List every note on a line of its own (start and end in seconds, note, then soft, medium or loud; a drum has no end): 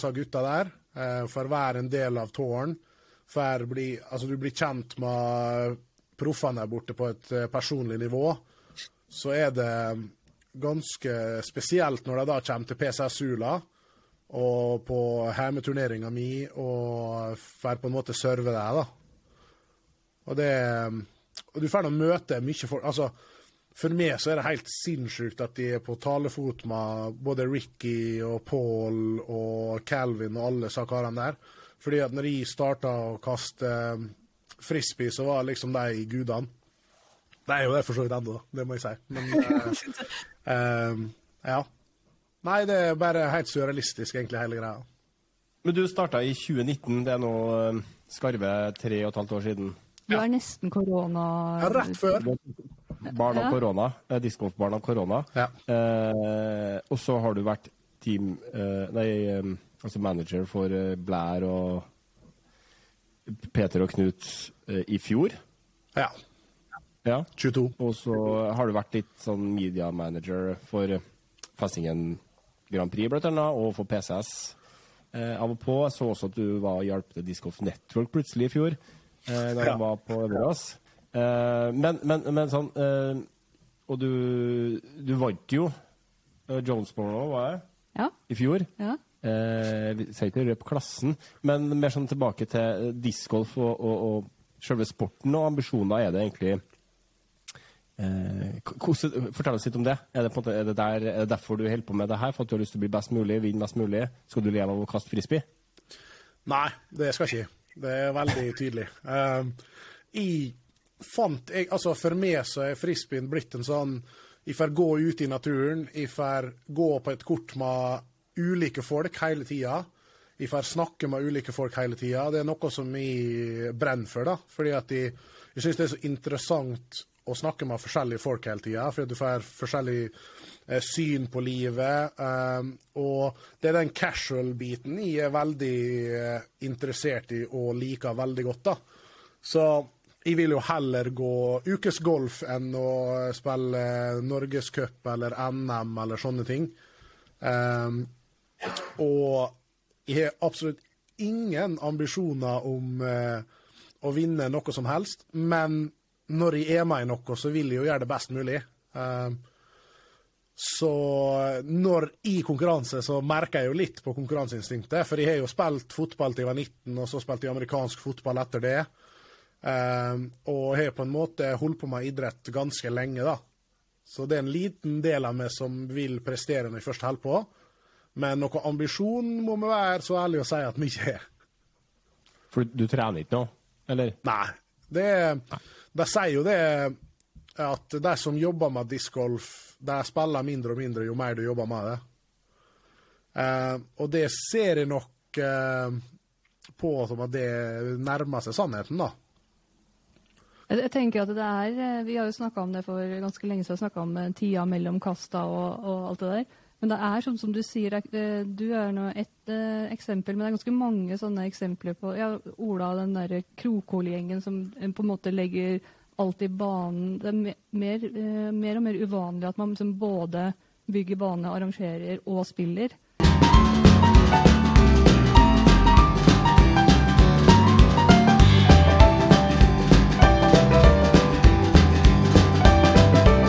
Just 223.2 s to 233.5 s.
223.20 223.53 E2 medium
223.20 223.40 G2 medium
223.20 223.40 D3 medium
223.20 223.42 E3 medium
223.20 223.42 G3 medium
223.20 223.41 A#5 loud
223.20 snare medium
223.20 hi-hat pedal medium
223.25 223.41 B3 medium
223.25 223.40 G4 medium
223.41 223.53 G2 medium
223.41 223.53 D3 medium
223.41 223.54 E3 soft
223.41 223.54 G3 soft
223.41 223.54 B3 medium
223.41 223.53 G4 medium
223.41 223.54 A#5 loud
223.41 snare medium
223.49 223.52 B5 medium
223.53 223.84 D2 medium
223.53 223.72 D3 medium
223.53 223.82 D3 medium
223.53 223.73 F#3 medium
223.53 223.73 A3 medium
223.53 223.82 A3 loud
223.53 223.72 B3 medium
223.53 223.70 F#4 medium
223.53 224.01 C6 loud
223.53 kick loud
223.53 snare soft
223.64 snare soft
223.71 223.83 A3 soft
223.71 223.84 B3 soft
223.71 223.84 F#4 medium
223.71 snare soft
223.84 224.14 F#2 loud
223.84 224.01 D3 medium
223.84 224.03 F#3 medium
223.84 224.03 A3 medium
223.84 224.02 A3 medium
223.84 224.04 B3 medium
223.84 224.02 F#4 medium
223.84 snare loud
223.84 hi-hat pedal medium
224.02 224.14 D3 medium
224.02 224.14 A3 medium
224.02 224.14 B3 medium
224.02 224.15 F#4 medium
224.02 224.32 A#5 loud
224.02 snare soft
224.07 224.14 A3 soft
224.14 224.44 E2 medium
224.14 224.33 D3 medium
224.14 224.43 D3 medium
224.14 224.33 F#3 medium
224.14 224.34 A3 medium
224.14 224.34 B3 medium
224.14 224.43 B3 medium
224.14 224.32 F#4 medium
224.14 kick loud
224.14 snare soft
224.25 snare soft
224.32 224.46 B3 soft
224.32 224.45 F#4 medium
224.32 224.89 F#5 medium
224.32 224.92 A5 loud
224.32 snare soft
224.37 224.45 A3 soft
224.45 224.75 D2 medium
224.45 224.62 D3 medium
224.45 224.64 F#3 medium
224.45 224.62 A3 medium
224.45 224.65 A3 medium
224.45 224.64 B3 medium
224.45 224.62 F#4 medium
224.45 snare loud
224.45 hi-hat pedal medium
224.63 224.75 D3 medium
224.63 224.75 A3 medium
224.63 224.76 B3 medium
224.63 224.75 F#4 medium
224.63 snare soft
224.67 224.76 A3 soft
224.76 225.05 C2 medium
224.76 224.94 C3 loud
224.76 225.04 C3 medium
224.76 224.95 E3 medium
224.76 225.04 G3 medium
224.76 224.95 A3 loud
224.76 224.94 E4 loud
224.76 224.92 G4 loud
224.76 kick loud
224.76 snare soft
224.85 snare soft
224.93 225.06 A3 medium
224.93 225.06 E4 medium
224.93 225.05 G4 medium
224.93 snare soft
225.05 225.35 B1 loud
225.05 225.23 C3 medium
225.05 225.24 E3 medium
225.05 225.23 G3 medium
225.05 225.25 A3 medium
225.05 225.25 E4 medium
225.05 225.23 G4 medium
225.05 snare loud
225.05 hi-hat pedal medium
225.24 225.35 C3 medium
225.24 225.35 G3 medium
225.24 225.36 E4 medium
225.24 225.36 G4 medium
225.24 snare soft
225.28 225.35 A3 medium
225.35 225.66 A1 medium
225.35 225.54 C3 medium
225.35 225.65 C3 loud
225.35 225.55 E3 medium
225.35 225.55 A3 medium
225.35 225.65 A3 medium
225.35 225.54 E4 medium
225.35 225.52 G4 medium
225.35 225.83 A#5 loud
225.35 kick loud
225.35 snare soft
225.54 225.66 A3 soft
225.54 225.66 E4 soft
225.54 225.66 G4 medium
225.54 snare soft
225.65 225.96 F#1 medium
225.65 225.84 C3 medium
225.65 225.85 E3 medium
225.65 225.84 G3 medium
225.65 225.85 A3 medium
225.65 225.85 E4 medium
225.65 225.83 G4 medium
225.65 snare loud
225.65 hi-hat pedal medium
225.84 225.96 C3 medium
225.84 225.96 G3 medium
225.84 225.98 A3 soft
225.84 225.97 E4 medium
225.84 225.96 G4 medium
225.84 225.97 A#5 loud
225.84 snare soft
225.93 226.15 G2 medium
225.93 226.16 D3 medium
225.93 225.96 C#6 medium
225.93 kick loud
225.93 snare soft
225.97 226.27 G1 medium
225.97 226.26 G2 medium
225.97 226.26 D3 medium
225.97 226.16 E3 medium
225.97 226.16 G3 medium
225.97 226.15 B3 medium
225.97 226.14 G4 medium
225.97 226.45 D6 loud
226.15 226.25 E3 soft
226.15 226.27 G3 medium
226.15 226.28 B3 medium
226.15 226.27 G4 medium
226.15 snare soft
226.22 snare soft
226.26 226.44 A1 loud
226.26 226.44 G2 medium
226.26 226.44 D3 medium
226.26 226.45 E3 medium
226.26 226.46 G3 medium
226.26 226.45 B3 medium
226.26 226.44 G4 medium
226.26 snare loud
226.26 hi-hat pedal medium
226.45 226.57 G2 medium
226.45 226.57 D3 medium
226.45 226.56 E3 soft
226.45 226.57 G3 soft
226.45 226.57 B3 medium
226.45 226.57 G4 medium
226.45 226.75 A#5 loud
226.45 muted upright bass stroke soft
226.45 snare soft
226.56 226.87 B1 medium
226.56 226.76 G2 medium
226.56 226.86 G2 medium
226.56 226.76 D3 medium
226.56 226.76 E3 medium
226.56 226.86 E3 loud
226.56 226.76 G3 medium
226.56 226.75 B3 medium
226.56 226.74 G4 medium
226.56 kick loud
226.56 snare soft
226.76 226.85 E3 soft
226.76 226.87 G3 soft
226.76 226.88 B3 medium
226.76 226.88 G4 medium
226.76 227.17 G5 loud
226.76 snare soft
226.86 227.17 C2 medium
226.86 227.05 G2 medium
226.86 227.05 D3 medium
226.86 227.06 E3 medium
226.86 227.07 G3 medium
226.86 227.05 B3 medium
226.86 227.04 G4 medium
226.86 snare loud
226.86 hi-hat pedal medium
227.06 227.18 G2 medium
227.06 227.17 D3 medium
227.06 227.17 E3 soft
227.06 227.18 G3 medium
227.06 227.18 B3 soft
227.06 227.18 G4 soft
227.06 snare soft
227.17 227.47 D2 medium
227.17 227.36 D3 medium
227.17 227.46 D3 medium
227.17 227.37 F#3 medium
227.17 227.37 A3 loud
227.17 227.47 A3 medium
227.17 227.37 B3 medium
227.17 227.35 F#4 loud
227.17 kick medium
227.17 snare soft
227.36 227.49 A3 soft
227.36 227.49 B3 medium
227.36 227.48 F#4 medium
227.36 snare soft
227.42 snare soft
227.48 227.78 G2 medium
227.48 227.66 D3 medium
227.48 227.67 F#3 medium
227.48 227.66 A3 medium
227.48 227.68 A3 medium
227.48 227.68 B3 medium
227.48 227.65 F#4 medium
227.48 227.67 A#5 loud
227.48 snare loud
227.48 hi-hat pedal medium
227.62 227.65 B5 medium
227.66 227.78 D3 medium
227.66 227.78 A3 medium
227.66 227.79 A3 soft
227.66 227.78 B3 medium
227.66 227.79 F#4 medium
227.66 227.96 C6 medium
227.66 snare soft
227.78 228.08 F#2 medium
227.78 227.97 D3 medium
227.78 228.07 D3 medium
227.78 227.98 F#3 medium
227.78 227.98 A3 medium
227.78 228.07 B3 medium
227.78 227.97 B3 medium
227.78 227.95 F#4 medium
227.78 kick loud
227.78 snare soft
227.89 snare soft
227.97 228.09 A3 soft
227.97 228.10 B3 medium
227.97 228.09 F#4 medium
227.97 228.09 A#5 loud
227.97 snare soft
228.09 228.38 A2 medium
228.09 228.26 D3 medium
228.09 228.28 F#3 medium
228.09 228.26 A3 medium
228.09 228.28 A3 medium
228.09 228.29 B3 medium
228.09 228.26 F#4 medium
228.09 228.27 F5 loud
228.09 snare loud
228.09 hi-hat pedal medium
228.27 228.38 D3 medium
228.27 228.39 A3 medium
228.27 228.40 A3 soft
228.27 228.40 B3 soft
228.27 228.40 F#4 medium
228.27 228.39 G5 loud
228.27 snare medium
228.39 228.67 G2 medium
228.39 228.58 G2 medium
228.39 228.69 G2 medium
228.39 228.58 D3 medium
228.39 228.68 D3 medium
228.39 228.59 E3 medium
228.39 228.58 G3 medium
228.39 228.57 B3 medium
228.39 228.56 G4 medium
228.39 kick loud
228.39 snare soft
228.39 crash medium
228.57 228.68 E3 medium
228.57 228.70 G3 medium
228.57 228.70 B3 medium
228.57 228.69 G4 medium
228.57 snare soft
228.65 228.68 F#5 medium
228.65 228.87 G5 loud
228.69 229.00 E2 loud
228.69 228.87 G2 medium
228.69 228.87 D3 medium
228.69 228.88 E3 medium
228.69 228.89 G3 medium
228.69 228.88 B3 medium
228.69 228.86 G4 medium
228.69 228.86 D5 medium
228.69 snare loud
228.69 hi-hat pedal medium
228.87 228.99 G2 medium
228.87 229.00 D3 medium
228.87 229.00 G3 medium
228.87 229.00 B3 soft
228.87 229.00 G4 medium
228.87 228.99 D5 medium
228.87 229.00 G5 medium
228.87 snare soft
228.92 228.99 E3 soft
228.99 229.30 C2 medium
228.99 229.18 G2 medium
228.99 229.28 G2 medium
228.99 229.19 D3 medium
228.99 229.28 E3 medium
228.99 229.19 E3 medium
228.99 229.19 G3 medium
228.99 229.18 B3 medium
228.99 229.16 G4 medium
228.99 229.17 E5 loud
228.99 229.18 A5 loud
228.99 kick loud
228.99 snare soft
229.18 229.28 E3 soft
229.18 229.30 G3 soft
229.18 229.31 B3 medium
229.18 229.30 G4 medium
229.18 229.30 E5 medium
229.18 229.31 A5 medium
229.18 snare soft
229.30 229.61 D2 medium
229.30 229.47 G2 medium
229.30 229.47 D3 medium
229.30 229.49 E3 medium
229.30 229.50 G3 medium
229.30 229.49 B3 medium
229.30 229.48 G4 medium
229.30 229.59 D5 medium
229.30 229.60 G5 medium
229.30 snare loud
229.30 hi-hat pedal medium
229.49 229.60 G2 medium
229.49 229.60 D3 medium
229.49 229.61 E3 soft
229.49 229.61 G3 soft
229.49 229.61 B3 soft
229.49 229.61 G4 medium
229.49 snare soft
229.55 snare soft
229.61 229.91 G1 medium
229.61 229.80 G2 medium
229.61 229.89 G2 medium
229.61 229.80 D3 medium
229.61 229.90 D3 medium
229.61 229.80 E3 medium
229.61 229.80 G3 medium
229.61 229.78 B3 medium
229.61 229.77 G4 medium
229.61 kick loud
229.61 snare soft
229.78 229.91 G3 medium
229.78 229.91 B3 medium
229.78 229.91 G4 medium
229.78 snare soft
229.82 229.89 E3 medium
229.86 snare soft
229.90 230.09 A1 loud
229.90 230.09 G2 medium
229.90 230.09 D3 medium
229.90 230.10 E3 medium
229.90 230.10 G3 medium
229.90 230.10 B3 medium
229.90 230.09 G4 medium
229.90 snare loud
229.90 hi-hat pedal medium
230.10 230.21 G2 medium
230.10 230.21 D3 medium
230.10 230.21 E3 soft
230.10 230.21 G3 medium
230.10 230.22 B3 medium
230.10 230.22 G4 medium
230.10 muted upright bass stroke soft
230.10 snare soft
230.19 230.52 B1 medium
230.19 230.40 G2 medium
230.19 230.50 G2 medium
230.19 230.40 D3 medium
230.19 230.41 E3 medium
230.19 230.50 E3 loud
230.19 230.41 G3 medium
230.19 230.40 D5 medium
230.19 230.21 F#5 medium
230.19 kick loud
230.19 snare soft
230.23 230.39 B3 medium
230.23 230.39 G4 medium
230.23 230.41 G5 loud
230.40 230.51 E3 soft
230.40 230.52 G3 soft
230.40 230.52 B3 medium
230.40 230.52 G4 medium
230.40 230.52 D5 medium
230.40 230.53 G5 medium
230.40 snare soft
230.47 snare soft
230.52 230.82 C2 medium
230.52 230.69 G2 medium
230.52 230.69 D3 medium
230.52 230.71 E3 medium
230.52 230.71 G3 medium
230.52 230.70 B3 medium
230.52 230.70 G4 medium
230.52 230.69 B4 medium
230.52 230.71 E5 medium
230.52 snare loud
230.52 hi-hat pedal medium
230.71 230.81 G2 medium
230.71 230.82 D3 medium
230.71 230.83 G3 soft
230.71 230.83 B3 medium
230.71 230.83 G4 medium
230.71 230.82 B4 medium
230.71 230.83 E5 loud
230.71 snare soft
230.78 snare soft
230.83 231.13 D2 medium
230.83 231.02 G2 medium
230.83 231.11 G2 medium
230.83 231.11 D3 medium
230.83 231.02 D3 medium
230.83 231.02 E3 medium
230.83 231.03 G3 medium
230.83 231.02 B3 medium
230.83 231.00 G4 medium
230.83 231.00 A#4 medium
230.83 231.01 D5 loud
230.83 kick medium
230.83 snare soft
231.01 231.12 E3 soft
231.01 231.13 G3 medium
231.01 231.14 B3 medium
231.01 231.13 G4 medium
231.01 231.13 A#4 medium
231.01 231.13 D5 medium
231.01 snare soft
231.13 231.31 E2 loud
231.13 231.30 G2 medium
231.13 231.30 D3 loud
231.13 231.32 E3 medium
231.13 231.31 G3 medium
231.13 231.30 B3 medium
231.13 231.29 G4 medium
231.13 232.02 B4 medium
231.13 snare loud
231.13 hi-hat pedal medium
231.30 231.42 G2 medium
231.30 231.43 D3 medium
231.30 231.42 E3 soft
231.30 231.43 G3 soft
231.30 231.43 B3 medium
231.30 231.43 G4 medium
231.30 muted upright bass stroke soft
231.30 snare soft
231.43 231.73 F#2 medium
231.43 231.62 G2 medium
231.43 231.72 G2 medium
231.43 231.62 D3 medium
231.43 231.62 E3 medium
231.43 231.72 E3 medium
231.43 231.62 G3 medium
231.43 231.62 B3 medium
231.43 231.61 G4 medium
231.43 kick loud
231.43 snare soft
231.62 231.71 E3 soft
231.62 231.72 G3 soft
231.62 231.74 B3 medium
231.62 231.74 G4 medium
231.62 snare soft
231.72 232.03 E2 medium
231.72 231.91 G2 medium
231.72 231.91 D3 medium
231.72 231.92 E3 medium
231.72 231.91 G3 medium
231.72 231.90 B3 medium
231.72 231.89 G4 medium
231.72 snare loud
231.72 hi-hat pedal medium
231.90 232.03 G2 medium
231.90 232.03 D3 medium
231.90 232.03 E3 soft
231.90 232.04 G3 medium
231.90 232.04 B3 medium
231.90 232.03 G4 medium
231.90 snare soft
232.03 232.22 G2 medium
232.03 232.32 G2 medium
232.03 232.34 G2 medium
232.03 232.32 D3 medium
232.03 232.23 D3 medium
232.03 232.23 E3 medium
232.03 232.23 G3 medium
232.03 232.22 B3 medium
232.03 232.21 G4 loud
232.03 kick loud
232.03 snare soft
232.22 232.32 E3 medium
232.22 232.33 G3 medium
232.22 232.35 B3 medium
232.22 232.34 G4 medium
232.22 snare soft
232.30 232.52 E3 medium
232.30 snare soft
232.34 232.64 F#2 loud
232.34 232.51 G2 medium
232.34 232.51 D3 medium
232.34 232.53 G3 medium
232.34 232.52 B3 medium
232.34 232.51 G4 medium
232.34 snare loud
232.34 hi-hat pedal medium
232.52 232.64 G2 medium
232.52 232.64 D3 medium
232.52 232.65 E3 soft
232.52 232.65 G3 medium
232.52 232.65 B3 medium
232.52 232.65 G4 medium
232.52 snare soft
232.61 232.63 F#5 medium
232.65 232.95 E2 medium
232.65 232.84 G2 medium
232.65 232.93 G2 medium
232.65 232.84 D3 medium
232.65 232.93 E3 medium
232.65 232.84 E3 medium
232.65 232.84 G3 medium
232.65 232.83 B3 medium
232.65 232.82 G4 medium
232.65 232.82 D5 loud
232.65 232.82 G5 loud
232.65 kick loud
232.65 snare medium
232.83 232.96 B3 medium
232.83 232.95 G4 medium
232.83 232.94 D5 medium
232.83 232.95 G5 loud
232.83 snare medium
232.87 232.95 E3 soft
232.95 233.12 G2 medium
232.95 233.25 G2 medium
232.95 233.12 D3 medium
232.95 233.14 E3 medium
232.95 233.15 G3 medium
232.95 233.15 B3 medium
232.95 233.11 B4 medium
232.95 233.12 E5 medium
232.95 snare medium
232.95 hi-hat pedal medium
232.99 233.14 G4 medium
233.12 233.25 G2 medium
233.12 233.25 D3 medium
233.12 233.27 G4 medium
233.12 233.24 B4 medium
233.12 233.25 E5 loud
233.12 snare medium
233.17 233.26 E3 soft
233.17 233.28 G3 medium
233.17 233.27 B3 medium
233.25 233.48 C2 medium
233.25 233.48 C3 medium
233.25 233.45 C3 medium
233.25 233.45 E3 medium
233.25 233.48 G3 medium
233.25 233.46 A3 medium
233.25 233.45 E4 medium
233.25 233.43 G4 medium
233.25 233.42 A4 medium
233.25 233.41 D5 medium
233.25 kick loud
233.25 snare soft
233.43 233.48 G4 medium
233.43 233.48 A4 medium
233.43 233.48 D5 medium
233.43 snare soft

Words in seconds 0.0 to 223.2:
disse gutta der, eh, får være en del av tårn, bli, altså du blir kjent med proffene der borte på et eh, personlig nivå, så er det ganske spesielt når de da kommer til PCS Sula og på hjemmeturneringa mi og får på en måte serve deg, da. Og det og Du får nå møte mye folk Altså, for meg så er det helt sinnssykt at de er på talefot med både Ricky og Paul og Calvin og alle disse der. Fordi at når de starta å kaste eh, frisbee, så var liksom de gudene. Det er jo det for så vidt ennå, det må jeg si. Men uh, uh, ja. Nei, det er bare helt surrealistisk, egentlig, hele greia. Men du starta i 2019, det er nå skarve tre og et halvt år siden. Du er nesten korona... Ja, rett før. Barn av korona. Discgolfbarn av korona. Ja. Eh, og så har du vært team eh, Nei, altså manager for eh, Blær og Peter og Knut eh, i fjor. Ja. Ja. 22. Og så har du vært litt sånn media manager for eh, Festingen Grand Prix, blant annet, og for PCS eh, av og på. Jeg så også at du var og hjalp til Disc Golf Network plutselig i fjor, eh, når Ja. var på Øverås. Eh, men, men, men sånn eh, Og du, du vant jo eh, Jonesboro, var det? Ja. I fjor. ja. Eh, vi sier ikke røp klassen, men mer sånn tilbake til discgolf og, og, og selve sporten og ambisjoner. Er det egentlig eh, hvordan- Fortell oss litt om det. Er det, på en måte, er, det der, er det derfor du holder på med det her? For at du har lyst til å bli best mulig, vinne mest mulig? Skal du leve av å kaste frisbee? Nei, det skal jeg ikke. Det er veldig tydelig. Um, jeg fant jeg, altså For meg så er frisbeen blitt en sånn Jeg får gå ut i naturen, jeg får gå på et kort med ulike folk hele tida. Jeg får snakke med ulike folk hele tida. Det er noe som jeg brenner for. da, fordi at jeg, jeg syns det er så interessant å snakke med forskjellige folk hele tida. Fordi du får forskjellig eh, syn på livet. Um, og det er den casual-biten jeg er veldig eh, interessert i og liker veldig godt. da. Så jeg vil jo heller gå ukesgolf enn å spille Norgescup eller NM eller sånne ting. Um, og jeg har absolutt ingen ambisjoner om eh, å vinne noe som helst, men når jeg er med i noe, så vil jeg jo gjøre det best mulig. Um, så når i konkurranse, så merker jeg jo litt på konkurranseinstinktet. For jeg har jo spilt fotball til jeg var 19, og så spilte jeg amerikansk fotball etter det. Um, og har på en måte holdt på med idrett ganske lenge, da. Så det er en liten del av meg som vil prestere når jeg først holder på. Men noe ambisjon må vi være så ærlig å si at vi ikke har. For du trener ikke nå, eller? Nei. Det, de sier jo det at de som jobber med discgolf, de spiller mindre og mindre jo mer du jobber med det. Eh, og det ser jeg nok eh, på som at det nærmer seg sannheten, da. Jeg, tenker at det er, eh, Vi har jo snakka om det for ganske lenge siden, snakka om eh, tida mellom kasta og, og alt det der. Men det er sånn som du sier, eh, du er nå ett eh, eksempel, men det er ganske mange sånne eksempler på ja, Ola, den derre Krokol-gjengen som eh, på en måte legger alt i banen. Det er mer, mer og mer uvanlig at man liksom både bygger bane, arrangerer og spiller.